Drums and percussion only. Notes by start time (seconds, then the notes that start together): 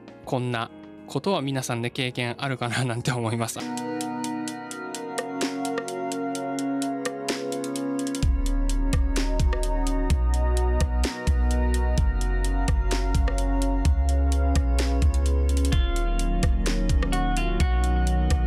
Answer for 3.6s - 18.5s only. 3.77 closed hi-hat
4.01 closed hi-hat
4.24 closed hi-hat
4.48 closed hi-hat
4.71 closed hi-hat
4.95 closed hi-hat
5.18 cross-stick, closed hi-hat
5.41 snare, closed hi-hat
5.65 closed hi-hat
5.78 cross-stick
5.88 closed hi-hat
6.12 closed hi-hat
6.35 closed hi-hat
6.59 closed hi-hat
6.82 closed hi-hat
7.05 cross-stick, closed hi-hat
7.29 snare, closed hi-hat
7.52 closed hi-hat
7.64 closed hi-hat
7.76 closed hi-hat
7.99 closed hi-hat
8.07 closed hi-hat
8.15 closed hi-hat
8.23 kick, closed hi-hat
8.46 closed hi-hat
8.69 closed hi-hat
8.93 kick, cross-stick, closed hi-hat
9.16 snare, closed hi-hat
9.40 kick, closed hi-hat
9.53 cross-stick
9.63 closed hi-hat
9.87 closed hi-hat
10.10 kick, closed hi-hat
10.34 closed hi-hat
10.57 closed hi-hat
10.80 kick, cross-stick, closed hi-hat
11.04 snare, closed hi-hat
11.27 kick, closed hi-hat
11.51 closed hi-hat
11.74 closed hi-hat
11.98 kick, closed hi-hat
12.21 closed hi-hat
12.45 closed hi-hat
12.68 kick, cross-stick, closed hi-hat
12.91 snare, closed hi-hat
13.15 kick, closed hi-hat
13.28 cross-stick
13.38 closed hi-hat
13.62 closed hi-hat
13.85 kick, closed hi-hat
14.09 closed hi-hat
14.32 closed hi-hat
14.55 kick, cross-stick, closed hi-hat
14.79 snare, closed hi-hat
15.02 kick, closed hi-hat
15.14 closed hi-hat
15.26 closed hi-hat
15.49 closed hi-hat
15.57 closed hi-hat
15.65 closed hi-hat
15.73 kick, closed hi-hat
15.96 closed hi-hat
16.19 closed hi-hat
16.43 kick, cross-stick, closed hi-hat
16.66 snare, closed hi-hat
16.89 kick, closed hi-hat
17.03 cross-stick
17.13 closed hi-hat
17.37 closed hi-hat
17.60 kick, closed hi-hat
17.84 closed hi-hat
18.07 closed hi-hat
18.30 kick, cross-stick, closed hi-hat